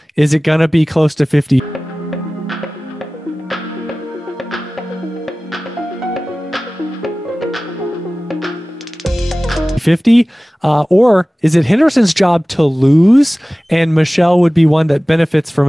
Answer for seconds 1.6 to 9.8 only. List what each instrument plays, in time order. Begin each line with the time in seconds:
Already playing: analog synth pad F3 G#3 C4 G#4
1.75 synth pluck F4, percussion blips
2.00 synth pluck F4
2.13 synth pluck F4, percussion blips
2.25 synth pluck D#4
2.38 synth pluck F4
2.51 synth pluck F4, clap
2.63 synth pluck F4, percussion blips
2.76 synth pluck F4
3.01 analog synth pad F#3 A#3 D#4 A#4, synth pluck F5, percussion blips
3.14 synth pluck A#4
3.26 synth pluck D#4
3.52 synth pluck F4, clap, percussion blips
3.77 synth pluck F4
3.89 synth pluck F4, percussion blips
4.02 synth pluck D#4
4.15 synth pluck F4
4.27 synth pluck F4
4.40 synth pluck F4, percussion blips
4.52 synth pluck F4, clap
4.78 synth pluck F5, percussion blips
4.90 synth pluck A#4
5.03 analog synth pad A#3 C#4, synth pluck D#4
5.28 synth pluck F4, percussion blips
5.53 synth pluck F4, clap
5.66 synth pluck F4, percussion blips
5.77 synth pluck D#4, felt piano F5
5.91 synth pluck F4
6.02 synth pluck F4, felt piano F#5
6.16 synth pluck F4, percussion blips
6.27 synth pluck F4, felt piano C#5
6.54 synth pluck F5, clap, percussion blips
6.67 synth pluck A#4
6.79 synth pluck D#4
7.03 analog synth pad F3 D#4 G#4, synth pluck F4, felt piano G#4, percussion blips
7.25 felt piano C5 C#5
7.30 synth pluck F4
7.41 synth pluck F4, felt piano A#4, percussion blips
7.55 synth pluck D#4, clap
7.68 synth pluck F4
7.79 synth pluck F4, felt piano G#4
7.93 synth pluck F4
8.05 synth pluck F4
8.30 synth pluck D#4, percussion blips
8.43 synth pluck F4, clap
8.81 closed hi-hat
8.87 closed hi-hat
8.93 closed hi-hat
9.00 closed hi-hat
9.05 analog synth bass F1, analog synth pad C3 F3 G#3 F4, synth pluck F4, felt piano C5, kick, closed hi-hat, crash
9.19 closed hi-hat
9.31 synth pluck F5, closed hi-hat, percussion blips
9.44 synth pluck A#4, closed hi-hat
9.50 clap
9.55 synth pluck D#4, felt piano D#5, closed hi-hat
9.69 closed hi-hat